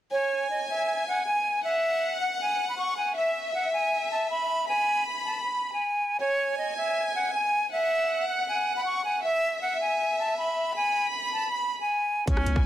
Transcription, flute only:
0, 0, Header, 1, 2, 480
1, 0, Start_track
1, 0, Tempo, 379747
1, 155, Time_signature, 4, 2, 24, 8
1, 15991, End_track
2, 0, Start_track
2, 0, Title_t, "Flute"
2, 0, Program_c, 0, 73
2, 153, Note_on_c, 0, 73, 103
2, 606, Note_off_c, 0, 73, 0
2, 637, Note_on_c, 0, 75, 74
2, 836, Note_off_c, 0, 75, 0
2, 875, Note_on_c, 0, 76, 89
2, 1327, Note_off_c, 0, 76, 0
2, 1359, Note_on_c, 0, 78, 81
2, 1558, Note_off_c, 0, 78, 0
2, 1597, Note_on_c, 0, 80, 86
2, 2047, Note_off_c, 0, 80, 0
2, 2072, Note_on_c, 0, 76, 113
2, 2750, Note_off_c, 0, 76, 0
2, 2790, Note_on_c, 0, 78, 84
2, 2992, Note_off_c, 0, 78, 0
2, 3042, Note_on_c, 0, 80, 81
2, 3377, Note_off_c, 0, 80, 0
2, 3396, Note_on_c, 0, 83, 75
2, 3496, Note_off_c, 0, 83, 0
2, 3515, Note_on_c, 0, 85, 69
2, 3715, Note_off_c, 0, 85, 0
2, 3751, Note_on_c, 0, 80, 75
2, 3953, Note_off_c, 0, 80, 0
2, 3991, Note_on_c, 0, 76, 105
2, 4444, Note_off_c, 0, 76, 0
2, 4476, Note_on_c, 0, 78, 84
2, 4676, Note_off_c, 0, 78, 0
2, 4715, Note_on_c, 0, 80, 84
2, 5167, Note_off_c, 0, 80, 0
2, 5198, Note_on_c, 0, 81, 76
2, 5397, Note_off_c, 0, 81, 0
2, 5435, Note_on_c, 0, 83, 77
2, 5886, Note_off_c, 0, 83, 0
2, 5917, Note_on_c, 0, 80, 112
2, 6357, Note_off_c, 0, 80, 0
2, 6635, Note_on_c, 0, 81, 80
2, 6835, Note_off_c, 0, 81, 0
2, 6874, Note_on_c, 0, 83, 85
2, 7213, Note_off_c, 0, 83, 0
2, 7239, Note_on_c, 0, 80, 77
2, 7801, Note_off_c, 0, 80, 0
2, 7835, Note_on_c, 0, 73, 105
2, 8287, Note_off_c, 0, 73, 0
2, 8317, Note_on_c, 0, 75, 76
2, 8516, Note_off_c, 0, 75, 0
2, 8556, Note_on_c, 0, 76, 87
2, 9007, Note_off_c, 0, 76, 0
2, 9039, Note_on_c, 0, 78, 79
2, 9238, Note_off_c, 0, 78, 0
2, 9276, Note_on_c, 0, 80, 91
2, 9727, Note_off_c, 0, 80, 0
2, 9751, Note_on_c, 0, 76, 114
2, 10430, Note_off_c, 0, 76, 0
2, 10471, Note_on_c, 0, 78, 83
2, 10673, Note_off_c, 0, 78, 0
2, 10722, Note_on_c, 0, 80, 86
2, 11057, Note_off_c, 0, 80, 0
2, 11075, Note_on_c, 0, 83, 76
2, 11175, Note_off_c, 0, 83, 0
2, 11194, Note_on_c, 0, 85, 72
2, 11395, Note_off_c, 0, 85, 0
2, 11431, Note_on_c, 0, 80, 76
2, 11633, Note_off_c, 0, 80, 0
2, 11670, Note_on_c, 0, 76, 106
2, 12124, Note_off_c, 0, 76, 0
2, 12155, Note_on_c, 0, 78, 87
2, 12356, Note_off_c, 0, 78, 0
2, 12395, Note_on_c, 0, 80, 82
2, 12847, Note_off_c, 0, 80, 0
2, 12878, Note_on_c, 0, 81, 75
2, 13077, Note_off_c, 0, 81, 0
2, 13113, Note_on_c, 0, 83, 76
2, 13565, Note_off_c, 0, 83, 0
2, 13597, Note_on_c, 0, 80, 110
2, 13992, Note_off_c, 0, 80, 0
2, 14315, Note_on_c, 0, 81, 78
2, 14515, Note_off_c, 0, 81, 0
2, 14554, Note_on_c, 0, 83, 87
2, 14893, Note_off_c, 0, 83, 0
2, 14918, Note_on_c, 0, 80, 81
2, 15481, Note_off_c, 0, 80, 0
2, 15514, Note_on_c, 0, 61, 110
2, 15966, Note_off_c, 0, 61, 0
2, 15991, End_track
0, 0, End_of_file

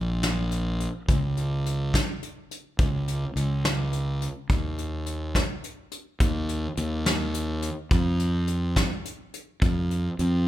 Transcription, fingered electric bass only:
0, 0, Header, 1, 2, 480
1, 0, Start_track
1, 0, Key_signature, -5, "major"
1, 0, Tempo, 568720
1, 921, Time_signature, 6, 3, 24, 8
1, 8843, End_track
2, 0, Start_track
2, 0, Title_t, "Fingered electric bass"
2, 0, Program_c, 0, 33
2, 0, Note_on_c, 0, 34, 97
2, 725, Note_off_c, 0, 34, 0
2, 913, Note_on_c, 0, 37, 86
2, 1684, Note_off_c, 0, 37, 0
2, 2355, Note_on_c, 0, 37, 95
2, 2741, Note_off_c, 0, 37, 0
2, 2833, Note_on_c, 0, 37, 102
2, 3604, Note_off_c, 0, 37, 0
2, 3795, Note_on_c, 0, 39, 82
2, 4565, Note_off_c, 0, 39, 0
2, 5237, Note_on_c, 0, 39, 104
2, 5623, Note_off_c, 0, 39, 0
2, 5718, Note_on_c, 0, 39, 107
2, 6488, Note_off_c, 0, 39, 0
2, 6677, Note_on_c, 0, 41, 98
2, 7448, Note_off_c, 0, 41, 0
2, 8118, Note_on_c, 0, 41, 106
2, 8504, Note_off_c, 0, 41, 0
2, 8602, Note_on_c, 0, 41, 107
2, 8843, Note_off_c, 0, 41, 0
2, 8843, End_track
0, 0, End_of_file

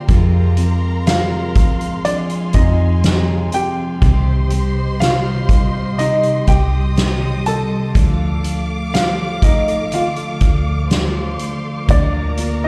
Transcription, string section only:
0, 0, Header, 1, 2, 480
1, 0, Start_track
1, 0, Key_signature, -3, "minor"
1, 0, Tempo, 983607
1, 42, Time_signature, 4, 2, 24, 8
1, 6185, End_track
2, 0, Start_track
2, 0, Title_t, "String section"
2, 0, Program_c, 0, 48
2, 38, Note_on_c, 0, 77, 67
2, 39, Note_on_c, 0, 56, 64
2, 40, Note_on_c, 0, 84, 79
2, 1941, Note_off_c, 0, 77, 0
2, 1942, Note_off_c, 0, 56, 0
2, 1942, Note_off_c, 0, 84, 0
2, 1962, Note_on_c, 0, 67, 70
2, 1964, Note_on_c, 0, 75, 66
2, 1965, Note_on_c, 0, 84, 80
2, 3863, Note_off_c, 0, 67, 0
2, 3864, Note_off_c, 0, 75, 0
2, 3864, Note_off_c, 0, 84, 0
2, 3882, Note_on_c, 0, 86, 81
2, 3883, Note_on_c, 0, 77, 61
2, 3884, Note_on_c, 0, 69, 70
2, 5784, Note_off_c, 0, 69, 0
2, 5801, Note_on_c, 0, 70, 71
2, 6185, Note_off_c, 0, 70, 0
2, 6185, Note_off_c, 0, 77, 0
2, 6185, Note_off_c, 0, 86, 0
2, 6185, End_track
0, 0, End_of_file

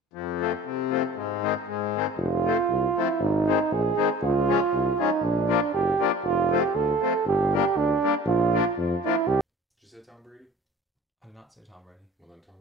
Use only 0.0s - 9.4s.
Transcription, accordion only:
0, 0, Header, 1, 2, 480
1, 0, Start_track
1, 0, Tempo, 512821
1, 127, Time_signature, 2, 2, 24, 8
1, 3485, Tempo, 505051
1, 8889, End_track
2, 0, Start_track
2, 0, Title_t, "Accordion"
2, 0, Program_c, 0, 21
2, 127, Note_on_c, 0, 41, 45
2, 374, Note_on_c, 0, 53, 59
2, 382, Note_on_c, 0, 57, 41
2, 393, Note_on_c, 0, 60, 55
2, 482, Note_off_c, 0, 53, 0
2, 486, Note_off_c, 0, 57, 0
2, 491, Note_off_c, 0, 60, 0
2, 494, Note_off_c, 0, 41, 0
2, 609, Note_on_c, 0, 48, 51
2, 845, Note_on_c, 0, 53, 45
2, 855, Note_on_c, 0, 57, 49
2, 865, Note_on_c, 0, 60, 60
2, 956, Note_off_c, 0, 53, 0
2, 961, Note_off_c, 0, 57, 0
2, 966, Note_off_c, 0, 60, 0
2, 972, Note_off_c, 0, 48, 0
2, 1082, Note_on_c, 0, 44, 54
2, 1331, Note_on_c, 0, 51, 64
2, 1335, Note_on_c, 0, 56, 54
2, 1347, Note_on_c, 0, 60, 64
2, 1436, Note_off_c, 0, 51, 0
2, 1438, Note_off_c, 0, 56, 0
2, 1444, Note_off_c, 0, 44, 0
2, 1444, Note_off_c, 0, 60, 0
2, 1566, Note_on_c, 0, 44, 56
2, 1836, Note_on_c, 0, 51, 47
2, 1837, Note_on_c, 0, 56, 51
2, 1845, Note_on_c, 0, 60, 61
2, 1928, Note_off_c, 0, 44, 0
2, 1929, Note_off_c, 0, 51, 0
2, 1929, Note_off_c, 0, 56, 0
2, 1933, Note_off_c, 0, 60, 0
2, 2293, Note_on_c, 0, 53, 51
2, 2306, Note_on_c, 0, 57, 48
2, 2315, Note_on_c, 0, 60, 52
2, 2399, Note_off_c, 0, 53, 0
2, 2406, Note_off_c, 0, 57, 0
2, 2410, Note_off_c, 0, 60, 0
2, 2777, Note_on_c, 0, 57, 46
2, 2778, Note_on_c, 0, 53, 46
2, 2791, Note_on_c, 0, 60, 54
2, 2881, Note_off_c, 0, 57, 0
2, 2882, Note_off_c, 0, 53, 0
2, 2888, Note_off_c, 0, 60, 0
2, 3246, Note_on_c, 0, 51, 59
2, 3257, Note_on_c, 0, 56, 53
2, 3262, Note_on_c, 0, 60, 60
2, 3354, Note_off_c, 0, 51, 0
2, 3360, Note_off_c, 0, 56, 0
2, 3362, Note_off_c, 0, 60, 0
2, 3718, Note_on_c, 0, 51, 61
2, 3722, Note_on_c, 0, 56, 40
2, 3733, Note_on_c, 0, 60, 59
2, 3830, Note_off_c, 0, 51, 0
2, 3832, Note_off_c, 0, 56, 0
2, 3838, Note_off_c, 0, 60, 0
2, 4202, Note_on_c, 0, 53, 54
2, 4208, Note_on_c, 0, 56, 50
2, 4221, Note_on_c, 0, 61, 67
2, 4310, Note_off_c, 0, 53, 0
2, 4314, Note_off_c, 0, 56, 0
2, 4320, Note_off_c, 0, 61, 0
2, 4689, Note_on_c, 0, 53, 47
2, 4690, Note_on_c, 0, 56, 48
2, 4701, Note_on_c, 0, 61, 54
2, 4792, Note_off_c, 0, 53, 0
2, 4792, Note_off_c, 0, 56, 0
2, 4798, Note_off_c, 0, 61, 0
2, 5158, Note_on_c, 0, 58, 44
2, 5161, Note_on_c, 0, 53, 51
2, 5166, Note_on_c, 0, 62, 70
2, 5267, Note_off_c, 0, 58, 0
2, 5269, Note_off_c, 0, 53, 0
2, 5271, Note_off_c, 0, 62, 0
2, 5646, Note_on_c, 0, 53, 48
2, 5650, Note_on_c, 0, 58, 38
2, 5663, Note_on_c, 0, 62, 61
2, 5754, Note_off_c, 0, 53, 0
2, 5756, Note_off_c, 0, 58, 0
2, 5763, Note_off_c, 0, 62, 0
2, 6136, Note_on_c, 0, 53, 56
2, 6136, Note_on_c, 0, 57, 51
2, 6149, Note_on_c, 0, 60, 65
2, 6242, Note_off_c, 0, 53, 0
2, 6242, Note_off_c, 0, 57, 0
2, 6249, Note_off_c, 0, 60, 0
2, 6618, Note_on_c, 0, 53, 48
2, 6621, Note_on_c, 0, 60, 45
2, 6624, Note_on_c, 0, 57, 47
2, 6725, Note_off_c, 0, 53, 0
2, 6726, Note_off_c, 0, 60, 0
2, 6728, Note_off_c, 0, 57, 0
2, 7105, Note_on_c, 0, 55, 56
2, 7109, Note_on_c, 0, 58, 55
2, 7125, Note_on_c, 0, 62, 66
2, 7208, Note_off_c, 0, 55, 0
2, 7210, Note_off_c, 0, 58, 0
2, 7218, Note_off_c, 0, 62, 0
2, 7578, Note_on_c, 0, 55, 53
2, 7586, Note_on_c, 0, 58, 48
2, 7591, Note_on_c, 0, 62, 57
2, 7681, Note_off_c, 0, 55, 0
2, 7685, Note_off_c, 0, 58, 0
2, 7688, Note_off_c, 0, 62, 0
2, 8059, Note_on_c, 0, 53, 64
2, 8066, Note_on_c, 0, 58, 54
2, 8069, Note_on_c, 0, 62, 61
2, 8160, Note_off_c, 0, 53, 0
2, 8163, Note_off_c, 0, 58, 0
2, 8165, Note_off_c, 0, 62, 0
2, 8548, Note_on_c, 0, 53, 53
2, 8555, Note_on_c, 0, 58, 56
2, 8558, Note_on_c, 0, 62, 63
2, 8644, Note_off_c, 0, 53, 0
2, 8647, Note_off_c, 0, 58, 0
2, 8649, Note_off_c, 0, 62, 0
2, 8889, End_track
0, 0, End_of_file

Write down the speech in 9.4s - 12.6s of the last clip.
Did you say Tom Brady? I did not say Tom Brady. Well, then Tom